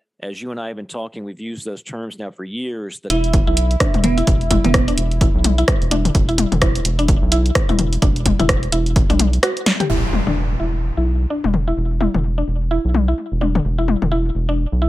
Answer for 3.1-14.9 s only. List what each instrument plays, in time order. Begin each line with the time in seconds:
Already playing: synth texture E4
3.10 analog synth bass E1, fm electric piano E4, closed hi-hat
3.24 closed hi-hat
3.33 kick, closed hi-hat
3.47 analog synth bass B1, synth arpeggio sound E4
3.57 closed hi-hat
3.71 closed hi-hat
3.80 synth arpeggio sound D4, kick, cross-stick, closed hi-hat
3.94 analog synth bass E1, closed hi-hat, high tom
4.04 fm electric piano B3, closed hi-hat, mid tom
4.18 synth arpeggio sound E4, closed hi-hat
4.27 analog synth bass E1, kick, closed hi-hat
4.41 closed hi-hat
4.51 synth arpeggio sound E4, kick, closed hi-hat, high tom
4.64 analog synth bass E1, fm electric piano B3, closed hi-hat, mid tom
4.74 kick, cross-stick, closed hi-hat
4.88 synth arpeggio sound D4, closed hi-hat
4.98 analog synth bass E1, closed hi-hat
5.11 closed hi-hat
5.21 synth arpeggio sound E4, kick, closed hi-hat
5.35 analog synth bass B1
5.44 closed hi-hat, high tom
5.58 synth arpeggio sound E4, closed hi-hat
5.68 kick, cross-stick, closed hi-hat
5.82 analog synth bass E1, closed hi-hat
5.91 synth arpeggio sound D4, closed hi-hat, high tom
6.05 closed hi-hat, mid tom
6.15 analog synth bass E1, kick, closed hi-hat
6.29 synth arpeggio sound E4, closed hi-hat
6.38 closed hi-hat, high tom
6.52 analog synth bass E1, closed hi-hat, mid tom
6.61 synth arpeggio sound E4, kick, cross-stick, closed hi-hat
6.75 closed hi-hat
6.85 analog synth bass E1, closed hi-hat
6.99 synth arpeggio sound D4, closed hi-hat
7.08 kick, closed hi-hat
7.22 analog synth bass B1
7.32 synth arpeggio sound E4, closed hi-hat
7.46 closed hi-hat
7.55 kick, cross-stick, closed hi-hat
7.69 analog synth bass E1, synth arpeggio sound E4, closed hi-hat, high tom
7.79 closed hi-hat, mid tom
7.93 closed hi-hat
8.02 analog synth bass E1, synth arpeggio sound D4, kick, closed hi-hat
8.16 closed hi-hat
8.26 kick, closed hi-hat, high tom
8.39 analog synth bass E1, synth arpeggio sound E4, closed hi-hat, mid tom
8.49 kick, cross-stick, closed hi-hat
8.63 closed hi-hat
8.72 analog synth bass E1, synth arpeggio sound E4, closed hi-hat
8.86 closed hi-hat
8.96 kick, closed hi-hat
9.10 analog synth bass B1, synth arpeggio sound D4, closed hi-hat, high tom
9.19 closed hi-hat, high tom
9.33 closed hi-hat
9.43 synth arpeggio sound F#4, cross-stick, closed hi-hat
9.57 closed hi-hat
9.66 snare, closed hi-hat, high tom
9.80 synth arpeggio sound G4, closed hi-hat, mid tom
9.90 analog synth bass E1, synth arpeggio sound E4, impact
10.13 high tom
10.27 analog synth bass E1, synth arpeggio sound D4, mid tom
10.60 analog synth bass E1, synth arpeggio sound E4
10.97 analog synth bass B1, synth arpeggio sound E4
11.30 synth arpeggio sound D4
11.44 analog synth bass E1, high tom
11.54 mid tom
11.68 synth arpeggio sound E4
11.77 analog synth bass E1
12.00 synth arpeggio sound E4, high tom
12.14 analog synth bass E1, mid tom
12.38 synth arpeggio sound D4
12.48 analog synth bass E1
12.71 synth arpeggio sound E4
12.85 analog synth bass B1
12.94 high tom
13.08 synth arpeggio sound E4
13.32 analog synth bass E1
13.41 synth arpeggio sound D4, high tom
13.55 mid tom
13.65 analog synth bass E1
13.78 synth arpeggio sound E4
13.88 high tom
14.02 analog synth bass E1, mid tom
14.12 synth arpeggio sound E4
14.35 analog synth bass E1
14.49 synth arpeggio sound D4
14.72 analog synth bass B1
14.82 synth arpeggio sound E4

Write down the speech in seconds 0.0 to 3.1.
as you and I have been talking, we've used those terms now for years the